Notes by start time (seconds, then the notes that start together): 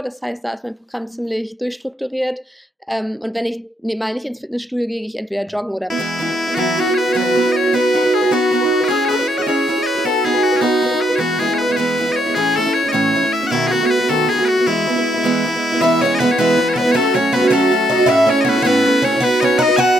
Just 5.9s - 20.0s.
Already playing: E4
5.91 G#3 B3
5.98 E3 G#3 B3 E4
6.19 E3 G#3 B3 E4
6.28 G#3 B3 E4
6.48 G#3 B3 E4
6.55 E3 F#3 B3 E4 F#4
6.59 E4
6.77 F#3 B3 E4 F#4
6.87 B3 E4 F#4
6.94 B4 C#5
6.98 B4
7.05 B3 E4 F#4
7.13 E3 F#3 B3 E4 F#4 B4 C#5
7.18 C#5
7.22 B4
7.35 F#3 B3 E4 F#4
7.44 B3 E4 F#4
7.52 D#5
7.56 C#5
7.63 B3 E4 F#4
7.73 B3 D#4 F#4 B4
7.94 B3 D#4 F#4 B4
8.03 D#4 F#4 B4
8.14 G#4
8.21 D#4 F#4 B4
8.31 B3 D#4 F#4 B4
8.51 B3 D#4 F#4 B4
8.61 D#4 F#4 B4
8.80 D#4 F#4 B4
8.84 B4
8.88 C#4 E4 G#4 C#5
9.05 B4 C#5
9.09 C#4 E4 G#4 B4 C#5
9.19 E4 G#4 C#5
9.28 C#5
9.38 E4 G#4 C#5 F#5
9.42 D#5
9.46 C#4 E4 G#4 C#5 D#5
9.51 C#5
9.68 C#4 E4 G#4 C#5
9.76 E4 G#4 C#5
9.83 B4 D#5
9.95 E4 G#4 C#5
10.04 B3 D#4 F#4 A4 B4
10.24 B3 D#4 F#4 G#4 B4
10.34 D#4 F#4 B4
10.43 F#4
10.52 D#4 F#4 B4
10.57 C#4
10.61 B3 D#4 F#4 B4
10.82 B3 D#4 F#4 B4
10.91 D#4 F#4 B4
11.01 B4
11.10 D#4 F#4 B4
11.16 E3 G#3 F#4 C#5
11.20 B3 E4 F#4
11.39 E3 G#3 B3 E4 G#4
11.48 G#3 B3 E4
11.54 C#5
11.58 B4
11.68 G#3 B3 E4
11.72 C#5
11.76 E3 G#3 B3 E4 B4
11.98 E3 G#3 B3 E4
12.07 G#3 B3 E4
12.12 C#5 D#5
12.18 C#5
12.26 G#3 B3 E4
12.35 A2 E3 A3 C#4 E4 G#4
12.56 E3 A3 C#4 E4 A4
12.65 A3 C#4 E4
12.74 C#5
12.84 A3 C#4 E4
12.88 C#5 D#5
12.93 A2 E3 A3 C#4 E4 C#5
13.13 E3 A3 C#4 E4
13.23 A3 C#4 E4
13.33 E5
13.41 A3 C#4 E4
13.47 B2 F#5
13.51 D#3 A3 B3 E4 F#4
13.56 E4
13.67 D#3 F#4 G#4
13.71 A3 B3 F#4
13.80 A3 B3 F#4
13.86 C#5
13.90 B4
13.99 A3 B3 F#4
14.08 B2 D#3 A3 B3 F#4 A4
14.29 D#3 A3 B3 F#4 G#4
14.38 A3 B3 F#4
14.45 F#4 B4
14.57 A3 B3 F#4
14.67 E3 G#3 B3 E4
14.87 E3 G#3 B3 E4
14.96 G#3 B3 E4
15.14 G#3 B3 E4
15.24 E3 G#3 B3 E4
15.44 E3 G#3 B3 E4
15.54 G#3 B3 E4
15.72 G#3 B3 E4
15.81 E3 G#3 B3 E4 E5
16.01 E3 G#3 B3 C#4 E4 C#5
16.15 D#5
16.19 E3 G#3 B3 B4
16.23 E4
16.29 G#3 B3 E4 C#5
16.38 E3 G#3 B3 E4 B4
16.58 E3 G#3 B3
16.69 C#5
16.73 E3 G#3 B3 A4 B4 C#5
16.78 B3 E4 B4
16.85 G#3 B3 E4
16.92 F#3 A3 C#4 A4 C#5
16.96 A3 F#4 A4
17.14 F#3 A3 C#4 F#4 C#5
17.32 F#3 A3 B3 C#4 F#4 B4
17.41 A3 C#4 F#4
17.48 F#3 A3 C#4 C#5
17.52 A3 F#4 A4
17.71 F#3 A3 C#4 F#4
17.89 F#3 A3 C#4 D#4 F#4 D#5
17.98 A3 C#4 F#4
18.06 A2 A3 C#4 E4 A4 E5
18.11 E5 F#5
18.27 A3 C#4 E4 A4 C#5
18.41 C#5 D#5
18.45 A3 B3 C#4 E4
18.49 A4 B4
18.56 C#4 E4 A4
18.62 A2 A3 B3 C#4 E4 B4 C#5
18.66 A4 B4
18.85 A3 C#4 E4 A4
19.02 A3 C#4 E4 C#5
19.07 A4
19.12 C#4 E4 A4
19.17 B3 C#4
19.21 B3 D#4 F#4 B4
19.40 B3 C#4 D#4 F#4 C#5 D#5
19.45 B4
19.58 B3 D#4 F#4 B4 D#5 F#5
19.62 D#5
19.68 D#4 F#4 B4
19.77 B3 D#4 F#4 B4 F#5 G#5
19.83 F#5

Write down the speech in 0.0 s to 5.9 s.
Das heißt, da ist mein Programm ziemlich durchstrukturiert. Ähm, und wenn ich nee, mal nicht ins Fitnessstudio gehe, gehe ich entweder joggen oder